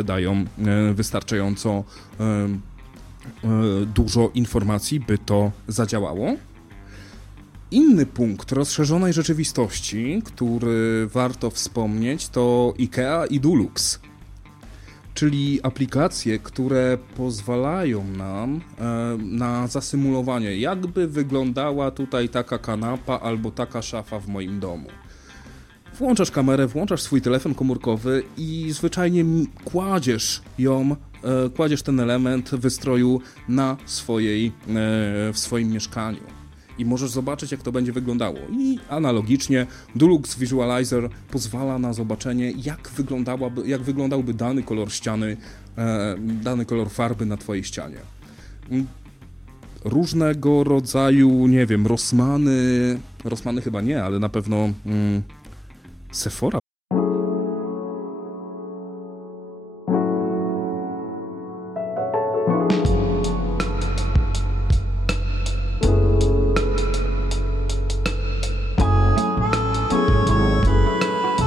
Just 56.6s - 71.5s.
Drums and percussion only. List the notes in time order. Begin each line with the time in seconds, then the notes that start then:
62.70 snare
62.85 kick, closed hi-hat
63.24 closed hi-hat
63.60 cross-stick, closed hi-hat
63.81 closed hi-hat
63.98 closed hi-hat
64.16 kick
64.35 closed hi-hat
64.70 kick, closed hi-hat
65.09 cross-stick, closed hi-hat
65.46 closed hi-hat
65.83 closed hi-hat
66.21 closed hi-hat
66.56 cross-stick, closed hi-hat
66.78 closed hi-hat
66.94 closed hi-hat
67.31 closed hi-hat
67.70 closed hi-hat
67.90 closed hi-hat
68.06 cross-stick, closed hi-hat
68.43 closed hi-hat
68.78 kick, closed hi-hat
69.18 closed hi-hat
69.53 cross-stick, closed hi-hat
69.74 closed hi-hat
69.90 closed hi-hat
70.08 kick
70.27 closed hi-hat
70.63 kick, closed hi-hat
71.01 cross-stick, closed hi-hat
71.38 closed hi-hat